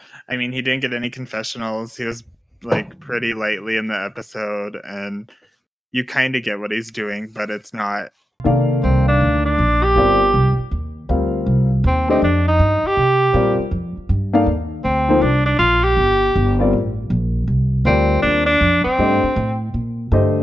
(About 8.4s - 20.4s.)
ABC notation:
X:1
M:4/4
L:1/8
Q:"Swing" 1/4=160
K:Cdor
V:1 name="Grand piano"
[E,B,Adf]4- [E,B,Adf] z3 | [G,CFBd] z4 z [G,CFBf]2- | [G,CFBf] z2 [A,DGce] z4 | z2 [G,CFBd] z4 [B,EAdf] |
z3 [F,B,EAc] z4 | z3 [G,CFBd] z4 | z2 [G,CFBd]3 z3 | [A,DGce] z4 z [D,A,Gce]2 |]
V:2 name="Tenor saxophone"
z2 C D2 D2 G- | G3 z4 z | z2 C C D E2 G- | G3 z4 z |
z2 C2 D D F G- | G3 z4 z | z2 C2 D D2 C- | C3 z4 z |]
V:3 name="Upright bass" clef=bass
C,2 C,,2 D,,2 B,,,2 | G,,,2 C,, z E,,2 D,,2 | C,,2 E,,2 F,,2 G,, z | C,2 B,, z F,, z G,,2 |
E,,2 D,,2 C,,2 B,,,2 | G,,,2 G,,,2 A,,,2 B,,,2 | C,,2 D,,2 E,,2 F,, z | G,, z A,,2 B,,2 G,,2 |]